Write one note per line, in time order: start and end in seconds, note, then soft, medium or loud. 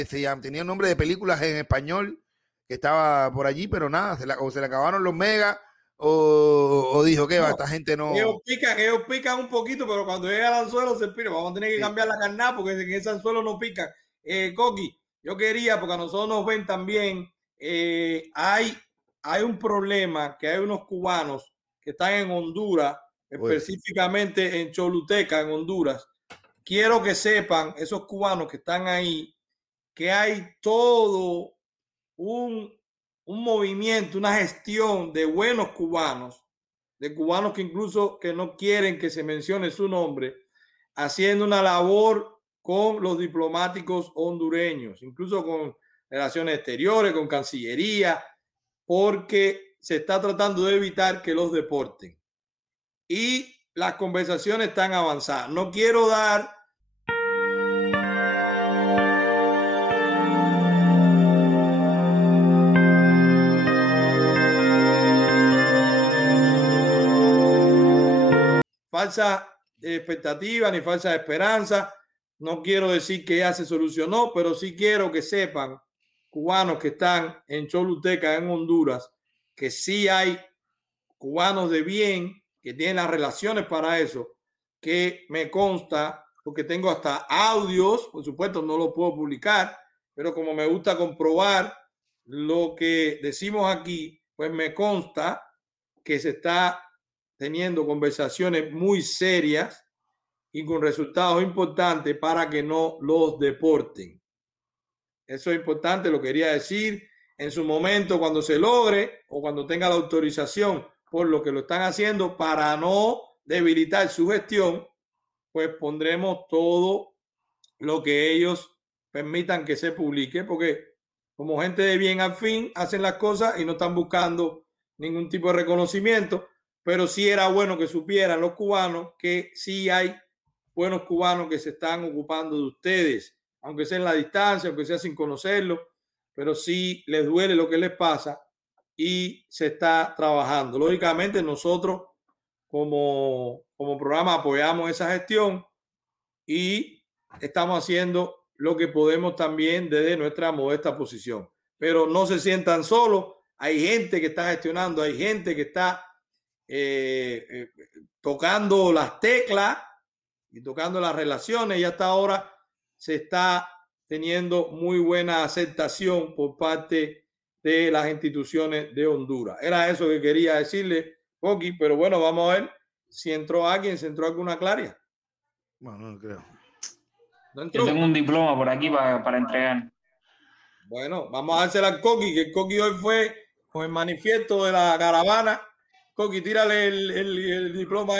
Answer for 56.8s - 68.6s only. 57.09 59.90 G3 medium
57.09 57.93 A#4 medium
57.21 59.90 D4 medium
57.36 60.84 F5 medium
57.43 62.71 A5 medium
57.63 59.89 A#4 medium
57.94 58.01 D5 medium
58.03 58.97 C5 medium
58.98 59.93 D5 medium
59.89 62.70 F3 medium
59.89 61.73 A4 medium
59.99 68.62 C4 medium
60.40 63.83 G4 medium
60.40 62.71 D#5 medium
62.70 65.51 C3 medium
62.70 68.35 A6 medium
62.76 63.67 C5 medium
63.15 65.51 D#4 medium
63.34 65.50 A#4 medium
63.67 64.36 D#5 medium
63.82 68.62 C5 medium
64.36 64.59 C5 medium
64.59 65.31 A#4 medium
65.28 65.52 C5 medium
65.51 68.33 D3 medium
65.51 66.88 D5 medium
65.94 68.62 F4 medium
66.31 68.32 A4 medium
68.32 68.62 A#4 medium